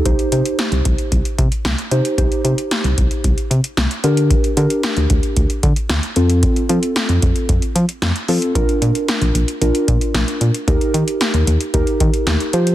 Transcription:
<<
  \new Staff \with { instrumentName = "Synth keys" } { \time 4/4 \key bes \major \tempo 4 = 113 <ees' g' c''>8 <ees' g' c''>4.~ <ees' g' c''>16 r4 r16 <ees' g' c''>8 | <ees' g' c''>8 <ees' g' c''>4.~ <ees' g' c''>16 r4 r16 <d' g' bes'>8~ | <d' g' bes'>8 <d' g' bes'>4.~ <d' g' bes'>16 r4 r16 <c' f' a'>8~ | <c' f' a'>8 <c' f' a'>4.~ <c' f' a'>16 r4 r16 <c' f' a'>8 |
<d' f' bes'>4.~ <d' f' bes'>16 r16 <d' f' bes'>4.~ <d' f' bes'>16 r16 | <ees' g' bes'>4.~ <ees' g' bes'>16 r16 <ees' g' bes'>4. <f' g' c''>8 | }
  \new Staff \with { instrumentName = "FM bass" } { \clef bass \time 4/4 \key bes \major c,16 r16 c16 r8 c,16 c,16 r16 c,16 r16 c16 r16 c,16 r16 c16 r16 | c,16 r16 c16 r8 c,16 c,16 r16 c,16 r16 c16 r16 c,16 r16 d8~ | d16 r16 d16 r8 d,16 d,16 r16 d,16 r16 d16 r16 d,16 r16 f,8~ | f,16 r16 f16 r8 f,16 f,16 r16 f,16 r16 f16 r16 f,16 r16 f16 r16 |
bes,,16 r16 bes,16 r8 bes,,16 bes,,16 r16 bes,,16 r16 bes,16 r16 bes,,16 r16 bes,16 r16 | ees,16 r16 ees16 r8 ees,16 ees,16 r16 ees,16 r16 ees16 r16 ees,16 r16 f8 | }
  \new DrumStaff \with { instrumentName = "Drums" } \drummode { \time 4/4 <hh bd>16 hh16 hh16 hh16 <hh sn>16 hh16 <hh bd>16 hh16 <hh bd>16 hh16 <hh bd>16 hh16 <hh sn>16 hh16 hh16 hh16 | <hh bd>16 hh16 hh16 hh16 <hh sn>16 hh16 <hh bd>16 hh16 <hh bd>16 hh16 hh16 hh16 <hh sn>16 hh16 hh16 hh16 | <hh bd>16 hh16 hh16 hh16 <hh sn>16 hh16 <hh bd>16 hh16 <hh bd>16 hh16 <hh bd>16 hh16 <hh sn>16 hh16 hh16 hh16 | <hh bd>16 hh16 hh16 hh16 <hh sn>16 hh16 <hh bd>16 hh16 <hh bd>16 hh16 hh16 hh16 <hh sn>16 hh16 hho16 hh16 |
<hh bd>16 hh16 hh16 hh16 <hh sn>16 hh16 hh16 hh16 hh16 hh16 <hh bd>16 hh16 <hh sn>16 hh16 hh16 hh16 | <hh bd>16 hh16 hh16 hh16 <hh sn>16 hh16 hh16 hh16 <hh bd>16 hh16 <hh bd>16 hh16 <hh sn>16 hh16 hh16 hh16 | }
>>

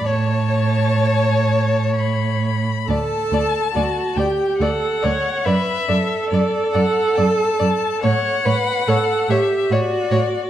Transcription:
<<
  \new Staff \with { instrumentName = "Violin" } { \time 3/4 \key a \major \tempo 4 = 70 a''2 b''4 | \key d \major a''4. g''8 fis''4 | e''4 d''8 fis''8 a''4 | fis''4. e''8 d''4 | }
  \new Staff \with { instrumentName = "Violin" } { \time 3/4 \key a \major cis''2. | \key d \major d''8 d''8 d''8 d''8 d''8 d''8 | d''8 d''8 d''8 d''8 d''8 d''8 | cis''8 cis''8 cis''8 cis''8 cis''8 cis''8 | }
  \new Staff \with { instrumentName = "Viola" } { \time 3/4 \key a \major cis''2~ cis''8 r8 | \key d \major a'4 fis'8 g'8 a'8 cis''8 | b'8 a'2~ a'8 | cis''8 b'8 a'8 g'8 fis'4 | }
  \new Staff \with { instrumentName = "Cello" } { \clef bass \time 3/4 \key a \major a,2. | \key d \major d,8 d,8 d,8 d,8 d,8 d,8 | fis,8 fis,8 fis,8 fis,8 fis,8 fis,8 | a,8 a,8 a,8 a,8 a,8 a,8 | }
>>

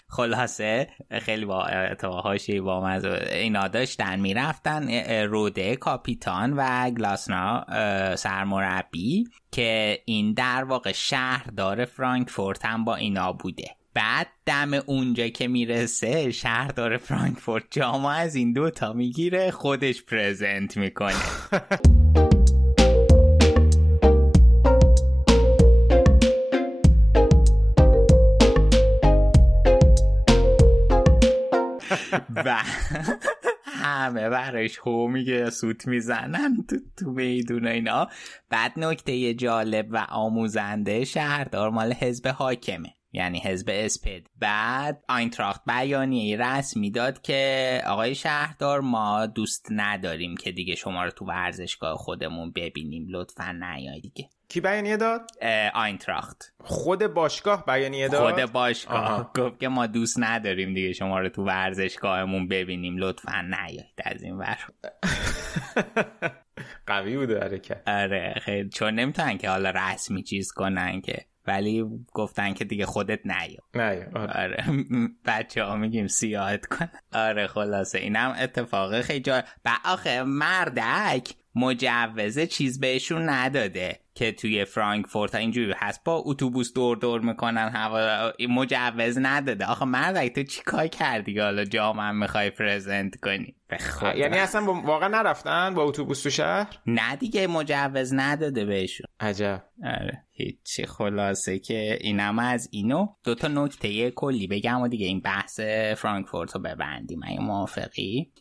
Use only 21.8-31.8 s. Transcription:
<<
  \new Staff \with { instrumentName = "Marimba" } { \time 4/4 \key f \minor \tempo 4 = 96 r8 bes'16 r8. c''16 bes'16 c''16 r16 bes'16 r8. bes'16 r16 | r8 c''16 r8. bes'16 c''16 bes'16 r16 c''16 r16 c''8. r16 | r8 bes'16 r8. c''16 bes'16 c''16 r16 bes'16 r16 c''16 r16 ees''16 r16 | r8 c''16 r8. bes'16 c''16 bes'16 r16 c''16 r16 c''8. r16 | }
  \new Staff \with { instrumentName = "Synth pluck" } { \time 4/4 \key f \minor r8 <bes ees' g'>8 r8 <bes ees' g'>8 r8 <bes ees' g'>8 r8 <bes ees' g'>8 | r8 <c' des' bes'>8 r8 <c' des' bes'>8 r8 <c' des' f'>8 r8 <c' des' f'>8 | r8 <c' ees' aes'>8 r8 <c' ees' g'>8 r8 <c' ees' aes'>8 r8 <c' ees' aes'>8 | r8 <c' f' aes'>8 r8 <c' f' bes'>8 r8 <c' f' aes'>8 r8 <c' f' bes'>8 | }
  \new Staff \with { instrumentName = "FM bass" } { \clef bass \time 4/4 \key f \minor ees,8. c,8. bes,,8 ees,8. ees,8. des,8 | bes,,8. c,8. bes,,8 bes,,8. des,16 r4 | aes,,8. aes,,8. g,,8 aes,,8. aes,,8. g,,8 | f,,8. g,,8. f,,8 f,,8. aes,,16 r4 | }
  \new DrumStaff \with { instrumentName = "Drums" } \drummode { \time 4/4 <hh bd>8. bd16 hh8 sn8 <hh bd>8 sn16 ss16 hh4 | <hh bd>8. bd16 hh8 sn8 <hh bd>8. <bd ss>16 <hh sn>4 | <hh bd>8. bd16 hh8 bd8 <hh bd>8 sn16 ss16 <hh sn>4 | <hh bd>8. bd16 hh8 sn8 <hh bd>8. <bd ss>16 <hh sn>4 | }
>>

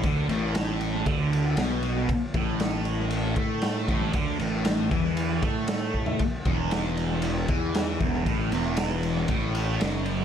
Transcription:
<<
  \new Staff \with { instrumentName = "Distorted electric guitar" } { \clef bass \time 4/4 \key e \dorian \tempo 4 = 117 d8 a,4. d4 b,4 | r8 a,2 a4 a,8 | d8 a,4 e4 a4. | r8 e,2 e4 e,8 |
a,8 e,4. a,4 fis,4 | }
  \new Staff \with { instrumentName = "Fingered electric bass" } { \clef bass \time 4/4 \key e \dorian d,8 a,,4. d,4 b,,4 | r8 a,,2 a,4 a,,8 | d,8 a,,4 e,4 a,4. | r8 e,,2 e,4 e,,8 |
a,,8 e,,4. a,,4 fis,,4 | }
  \new DrumStaff \with { instrumentName = "Drums" } \drummode { \time 4/4 <bd cymr>8 cymr8 <cymr sn>8 cymr8 <bd cymr>8 cymr8 <cymr sn>8 cymr8 | <bd cymr>8 <bd cymr>8 <cymr sn>8 cymr8 cymr8 <bd cymr>8 <cymr sn>8 <bd cymr>8 | <bd cymr>8 cymr8 <cymr sn>8 <bd cymr>8 cymr8 <bd cymr>8 <cymr sn>8 bd16 tomfh16 | <bd cymr>8 <bd cymr>8 <cymr sn>8 cymr8 cymr8 <bd cymr>8 <cymr sn>8 <bd cymr>8 |
<bd cymr>8 cymr8 <cymr sn>8 cymr8 <bd cymr>8 cymr8 <cymr sn>8 cymr8 | }
>>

